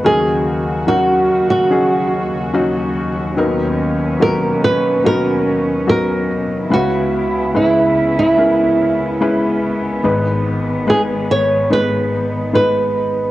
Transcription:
<<
  \new Staff \with { instrumentName = "Nylon-string guitar" } { \time 4/4 \key gis \minor \tempo 4 = 72 gis'4 fis'8. fis'4.~ fis'16 r8 | r4 ais'8 b'8 ais'4 ais'4 | fis'4 e'8. e'4.~ e'16 r8 | r4 gis'8 cis''8 b'4 b'4 | }
  \new Staff \with { instrumentName = "Grand piano" } { \time 4/4 \key gis \minor <fis cis' dis' ais'>4 <fis cis' dis' ais'>4 <fis cis' dis' gis'>4 <fis cis' dis' fis'>4 | <fis b dis' ais'>4 <fis b dis' fis'>4 <fis b dis' fis'>4 <fis b dis' fis'>4 | <gis cis' e' b'>4 <gis cis' e' b'>4 <gis cis' e' ais'>4 <gis cis' e' b'>4 | <gis b dis' b'>4 <gis b dis' b'>4 <gis b dis' b'>4 <gis b dis' b'>4 | }
  \new Staff \with { instrumentName = "Grand piano" } { \clef bass \time 4/4 \key gis \minor <dis, dis>1 | <dis, dis>1 | <cis, cis>1 | <gis,, gis,>1 | }
  \new Staff \with { instrumentName = "String section" } { \clef bass \time 4/4 \key gis \minor << { <cis fis'>1 | <b, cis'>1 | <b e'>1 | dis1 | } \\ { dis,1~ | dis,1 | cis1 | gis,1 | } >> }
>>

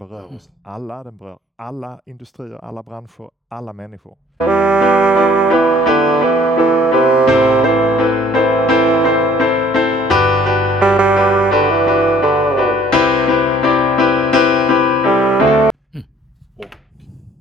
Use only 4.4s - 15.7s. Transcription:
<<
  \new Staff \with { instrumentName = "Grand piano" } { \time 4/4 \key g \major \tempo 4 = 85 <b e' g' b'>8 <b e' g' b'>8 <b e' g' d''>8 <b e' g' b'>8 <b e' g' b'>8 <b e' g' b'>8 <b e' g' a'>8 <b e' g' b'>8 | <c' e' a' c''>8 <c' e' a' c''>8 <c' e' a' b'>8 <c' e' a' c''>8 <c' e' a' c''>8 <c' e' a' c''>8 <c' e' a' c''>8 <c' e' a' c''>8 | <d' fis' g' b'>8 <d' fis' g' b'>8 <d' fis' g' d''>8 <d' fis' g' b'>8 <d' fis' g' b'>8 <d' fis' g' b'>8 <d' fis' g' b'>8 <d' fis' g' b'>8 | <c' e' g' b'>8 <c' e' g' b'>8 <c' e' g' d''>8 <c' e' g' b'>8 <c' e' g' b'>8 <c' e' g' b'>8 <c' e' g' a'>8 <c' d' fis' gis' a'>8 | }
  \new Staff \with { instrumentName = "Grand piano" } { \clef bass \time 4/4 \key g \major <e, e>2.~ <e, e>8 r8 | <a,, a,>1 | <g,, g,>1 | <c, c>2.~ <c, c>8 <d, d>8 | }
  \new Staff \with { instrumentName = "Bassoon" } { \clef bass \time 4/4 \key g \major g4. e8 d8 e8 e8 c8~ | c8 e8 r8 e2 r8 | r4 g16 g8. d16 e8. d8. r16 | r2. g8 a8 | }
>>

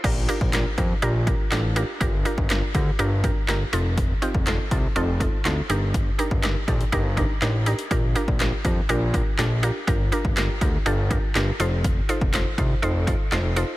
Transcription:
<<
  \new Staff \with { instrumentName = "Synth pluck" } { \time 4/4 \key bes \major \tempo 4 = 122 <d' f' g' bes'>8 <d' f' g' bes'>8 <d' f' g' bes'>8 <d' f' g' bes'>8 <d' f' g' bes'>8 <d' f' g' bes'>8 <d' f' g' a'>8 <d' f' g' bes'>8 | <d' f' g' bes'>8 <d' f' g' bes'>8 <d' f' g' bes'>8 <d' f' g' bes'>8 <d' f' g' bes'>8 <d' f' g' bes'>8 <d' f' g' bes'>8 <c' ees' f' a'>8~ | <c' ees' f' a'>8 <c' ees' f' g'>8 <c' ees' f' a'>8 <c' ees' f' a'>8 <c' ees' f' a'>8 <c' ees' f' a'>8 <c' ees' f' a'>8 <d' ees' g' bes'>8~ | <d' ees' g' bes'>8 <d' ees' g' bes'>8 <d' ees' g' bes'>8 <d' ees' g' a'>8 <d' ees' g' bes'>8 <d' ees' g' bes'>8 <d' ees' g' bes'>8 <d' ees' g' bes'>8 |
<d' f' g' bes'>8 <d' f' g' bes'>8 <d' f' g' bes'>8 <d' f' g' bes'>8 <d' f' g' bes'>8 <d' f' g' bes'>8 <d' f' g' a'>8 <d' f' g' bes'>8 | <d' f' g' bes'>8 <d' f' g' bes'>8 <d' f' g' bes'>8 <d' f' g' bes'>8 <d' f' g' a'>8 <d' f' g' bes'>8 <d' f' g' bes'>8 <ees' f' a' c''>8~ | <ees' f' a' c''>8 <ees' f' a' c''>8 <ees' f' a' c''>8 <ees' f' a' c''>8 <ees' f' a' c''>8 <ees' f' a' c''>8 <ees' f' a' c''>8 <ees' f' a' c''>8 | }
  \new Staff \with { instrumentName = "Analog synth bass" } { \clef bass \time 4/4 \key bes \major bes,,8. bes,,8. f,8 bes,,4 a,,4 | g,,8. g,,8. d,8 g,,4 g,,8 f,,8~ | f,,8. f,,8. c,8 f,,4 d,8 g,,8~ | g,,8. g,,8. bes,,8 g,,4 a,,4 |
bes,,8. bes,,8. f,8 bes,,4 bes,,4 | g,,8. g,,8. d,8 g,,4 g,,8 f,,8~ | f,,8. f,,8. c,8 f,,4 f,,4 | }
  \new DrumStaff \with { instrumentName = "Drums" } \drummode { \time 4/4 <cymc hh bd>8 hh16 bd16 <hc hh sn>8 <hh bd>8 hh8 <hh bd>8 <hc hh sn>8 hh8 | <hh bd>8 hh16 bd16 <hc hh sn>8 <hh bd>8 hh8 <hh bd>8 <hc hh sn>8 hh8 | <hh bd>8 hh16 bd16 <hc hh sn>8 <hh bd>8 hh8 <hh bd>8 <hc hh sn>8 hh8 | <hh bd>8 hh16 bd16 <hc hh sn>8 <hh bd>16 hh16 <hh bd>8 <hh bd>8 <hc hh sn>8 hh16 hh16 |
<hh bd>8 hh16 bd16 <hc hh sn>8 <hh bd>8 hh8 <hh bd>8 <hc hh sn>8 hh8 | <hh bd>8 hh16 bd16 <hc hh sn>8 <hh bd>8 hh8 <hh bd>8 <hc hh sn>8 hh8 | <hh bd>8 hh16 bd16 <hc hh sn>8 <hh bd>8 hh8 <hh bd>8 <hc hh sn>8 hh8 | }
>>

